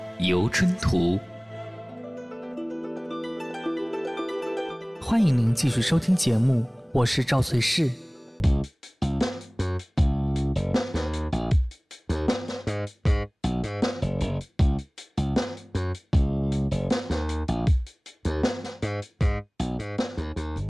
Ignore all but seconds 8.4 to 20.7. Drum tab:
HH |xxxxxxxxx-xxxxxx|xxxxxxxxx-xxxxxx|xxxxxxxxx-xxxxxx|xxxxxxxxx-xxxxxx|
SD |----o-------oo--|----oo------o---|----o-------oo--|----oo------o---|
BD |o-------o-------|o-------o-------|o-------o-------|o-------o-------|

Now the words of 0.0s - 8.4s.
游春途。欢迎您继续收听节目，我是赵随世。